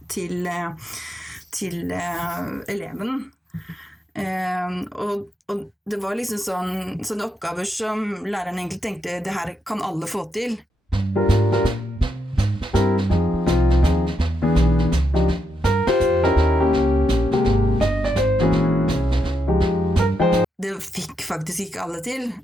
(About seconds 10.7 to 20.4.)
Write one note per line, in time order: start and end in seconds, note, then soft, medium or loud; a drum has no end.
10.92 11.27 G2 medium
10.92 brush sweep soft
10.92 snare soft
11.15 11.49 G3 medium
11.15 11.50 D4 medium
11.15 11.50 F4 soft
11.15 11.50 A#4 medium
11.29 11.64 G#2 medium
11.29 snare soft
11.29 hi-hat pedal medium
11.52 11.64 G3 medium
11.52 11.64 D4 medium
11.52 11.64 F4 medium
11.52 11.64 A#4 medium
11.52 snare soft
11.64 12.00 A#2 medium
11.64 snare soft
11.64 hi-hat pedal soft
12.01 12.36 C3 medium
12.01 brush sweep soft
12.01 snare soft
12.38 12.59 G#2 medium
12.38 snare medium
12.38 hi-hat pedal soft
12.60 muted upright bass stroke soft
12.60 snare soft
12.73 13.09 G2 medium
12.73 12.94 G3 medium
12.73 12.95 C4 medium
12.73 12.95 E4 medium
12.73 12.95 A#4 medium
12.73 snare medium
12.73 hi-hat pedal medium
12.97 snare soft
13.09 13.32 F2 medium
13.09 13.45 F3 soft
13.09 13.45 C4 soft
13.09 13.45 D#4 soft
13.09 13.45 G#4 soft
13.09 brush sweep soft
13.09 snare soft
13.33 muted upright bass stroke soft
13.46 13.82 C2 medium
13.46 13.81 F3 soft
13.46 13.81 C4 soft
13.46 13.81 D#4 soft
13.46 13.82 F4 medium
13.46 snare medium
13.46 hi-hat pedal soft
13.70 snare soft
13.82 14.18 D#2 medium
13.82 14.04 F3 soft
13.82 14.03 C4 soft
13.82 14.04 D#4 soft
13.82 14.04 G#4 medium
13.82 snare medium
13.82 hi-hat pedal medium
14.06 snare soft
14.19 14.54 E2 medium
14.19 brush sweep soft
14.19 snare soft
14.42 14.89 E3 medium
14.42 14.89 B3 medium
14.42 14.89 D4 medium
14.42 14.89 G#4 medium
14.55 14.90 B1 medium
14.55 snare soft
14.55 hi-hat pedal soft
14.78 snare soft
14.92 15.27 C#2 medium
14.92 snare medium
14.92 hi-hat pedal medium
15.14 15.26 F3 medium
15.14 15.26 D4 soft
15.14 15.26 D#4 medium
15.14 15.26 G4 medium
15.14 snare soft
15.28 15.63 D#2 medium
15.28 brush sweep soft
15.28 snare soft
15.64 15.85 G2 medium
15.64 15.85 A#4 medium
15.64 snare medium
15.64 hi-hat pedal medium
15.87 16.34 F4 medium
15.87 16.23 G4 medium
15.87 16.21 C5 medium
15.87 muted upright bass stroke soft
15.87 snare medium
15.87 ride medium
16.00 16.35 F2 medium
16.00 hi-hat pedal medium
16.23 16.60 C#4 medium
16.23 16.70 D#4 medium
16.23 16.70 E4 medium
16.23 16.59 G4 medium
16.23 16.60 A#4 medium
16.23 snare soft
16.36 16.71 D#2 medium
16.36 brush sweep soft
16.36 snare soft
16.60 17.28 A#3 medium
16.60 17.28 C#4 medium
16.60 17.28 G4 medium
16.73 17.08 C#2 medium
16.73 snare soft
17.09 17.30 A#1 medium
17.09 snare medium
17.09 hi-hat pedal medium
17.31 17.79 C3 medium
17.31 17.79 G#3 medium
17.31 17.79 A#3 medium
17.31 17.79 G4 medium
17.31 muted upright bass stroke soft
17.31 snare soft
17.44 17.80 G#1 medium
17.44 brush sweep soft
17.44 snare soft
17.80 18.15 G1 medium
17.80 18.04 D#5 medium
17.80 snare medium
17.80 hi-hat pedal medium
18.04 18.17 D5 medium
18.04 snare soft
18.16 18.51 G#1 medium
18.16 18.40 C5 medium
18.16 snare medium
18.16 hi-hat pedal medium
18.38 18.86 E3 medium
18.38 18.86 G#3 soft
18.38 18.87 A#3 medium
18.38 18.87 F#4 medium
18.38 19.44 G#4 medium
18.38 snare soft
18.43 19.45 C#4 medium
18.43 19.45 E4 medium
18.51 18.87 A#1 medium
18.51 brush sweep soft
18.51 snare soft
18.88 19.23 C2 medium
18.88 snare medium
18.88 hi-hat pedal soft
19.11 snare soft
19.24 19.59 C#2 medium
19.24 snare soft
19.48 19.94 F3 soft
19.48 19.94 G#3 medium
19.48 19.94 D#4 soft
19.48 19.94 G4 medium
19.60 19.95 F2 medium
19.60 brush sweep soft
19.60 snare soft
19.96 20.17 G2 medium
19.96 20.04 A#4 medium
19.96 snare medium
19.96 hi-hat pedal medium
20.19 20.45 F3 medium
20.19 20.45 G#3 medium
20.19 20.45 D#4 medium
20.19 20.45 G#4 medium
20.19 20.45 C5 loud
20.19 20.45 G5 medium
20.19 muted upright bass stroke soft
20.32 20.45 G#2 medium
20.32 snare medium
20.32 hi-hat pedal medium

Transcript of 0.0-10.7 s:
til, til eleven. Um, og, og, det var liksom sånn, sånne oppgaver som læreren egentlig tenkte det her kan alle få til.